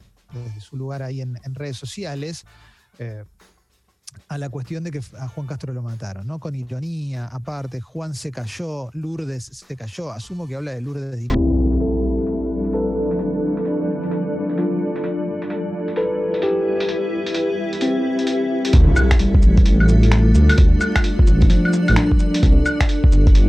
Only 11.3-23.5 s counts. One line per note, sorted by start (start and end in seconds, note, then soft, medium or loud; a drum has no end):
11.30 18.73 G3 medium
11.30 11.54 C4 medium
11.30 12.61 G4 medium
11.30 15.80 A4 medium
11.30 12.86 E5 medium
11.34 12.31 E4 medium
11.34 closed hi-hat soft
11.34 impact medium
11.50 15.79 D4 medium
11.55 15.04 F3 medium
11.55 15.80 D5 medium
11.72 closed hi-hat medium
11.80 12.73 A4 medium
11.80 closed hi-hat soft
12.19 closed hi-hat soft
12.27 closed hi-hat medium
12.65 closed hi-hat soft
12.73 13.69 A4 medium
12.73 13.69 B4 soft
12.73 closed hi-hat medium
13.11 closed hi-hat medium
13.19 closed hi-hat soft
13.57 closed hi-hat medium
13.65 closed hi-hat medium
14.03 closed hi-hat soft
14.11 closed hi-hat medium
14.49 closed hi-hat soft
14.58 15.24 F4 soft
14.58 closed hi-hat medium
14.96 closed hi-hat medium
15.04 closed hi-hat soft
15.12 18.74 E4 medium
15.36 20.24 G4 medium
15.42 17.64 B4 medium
15.42 closed hi-hat medium
15.50 closed hi-hat medium
15.88 19.77 E5 medium
15.88 closed hi-hat soft
15.96 16.93 A4 medium
15.96 16.93 B4 medium
15.96 closed hi-hat medium
16.34 closed hi-hat soft
16.42 17.08 G4 medium
16.42 closed hi-hat medium
16.80 closed hi-hat medium
16.89 closed hi-hat soft
17.26 closed hi-hat soft
17.34 closed hi-hat soft
17.73 23.18 A4 medium
17.73 closed hi-hat soft
17.81 18.77 C4 medium
17.81 closed hi-hat soft
18.19 closed hi-hat soft
18.27 closed hi-hat medium
18.65 closed hi-hat medium
18.73 18.87 D2 loud
18.73 kick loud
18.73 closed hi-hat medium
18.73 impact medium
18.84 23.18 D4 medium
18.84 22.43 F4 medium
18.96 cabasa medium
18.96 claves medium
19.11 finger snap loud
19.11 kick medium
19.11 closed hi-hat medium
19.19 20.16 G3 medium
19.19 closed hi-hat medium
19.35 kick loud
19.42 19.65 A1 loud
19.42 cabasa medium
19.57 kick loud
19.57 closed hi-hat soft
19.66 20.34 A1 medium
19.66 closed hi-hat medium
19.70 23.19 D5 medium
19.80 claves soft
19.88 cabasa medium
20.03 closed hi-hat soft
20.11 21.08 A3 medium
20.11 finger snap loud
20.11 closed hi-hat medium
20.35 20.49 D2 loud
20.35 cabasa medium
20.49 closed hi-hat medium
20.49 claves medium
20.58 20.72 D2 loud
20.58 kick loud
20.58 closed hi-hat medium
20.81 cabasa medium
20.81 claves medium
20.96 finger snap loud
20.96 kick medium
20.96 closed hi-hat medium
20.96 claves medium
21.04 closed hi-hat medium
21.19 kick loud
21.27 21.49 A1 loud
21.27 cabasa medium
21.42 kick loud
21.42 closed hi-hat soft
21.50 22.46 F3 medium
21.50 closed hi-hat medium
21.65 claves soft
21.73 cabasa medium
21.88 21.96 A1 loud
21.88 closed hi-hat soft
21.88 claves medium
21.96 22.42 D4 medium
21.96 finger snap loud
21.96 closed hi-hat medium
22.12 kick medium
22.19 cabasa medium
22.34 closed hi-hat medium
22.43 22.57 C2 loud
22.43 23.39 D4 medium
22.43 kick loud
22.43 closed hi-hat medium
22.66 23.48 E4 medium
22.66 cabasa medium
22.66 claves medium
22.81 finger snap loud
22.81 kick medium
22.81 closed hi-hat medium
22.89 closed hi-hat medium
23.04 23.48 E5 medium
23.04 kick loud
23.10 23.34 G1 loud
23.10 23.48 G4 medium
23.10 cabasa medium
23.27 kick loud
23.27 closed hi-hat soft
23.35 23.48 G1 medium
23.35 closed hi-hat medium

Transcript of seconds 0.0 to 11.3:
desde su lugar ahí en, en redes sociales, eh, a la cuestión de que a Juan Castro lo mataron, ¿no? Con ironía, aparte, Juan se cayó, Lourdes se cayó, asumo que habla de Lourdes Di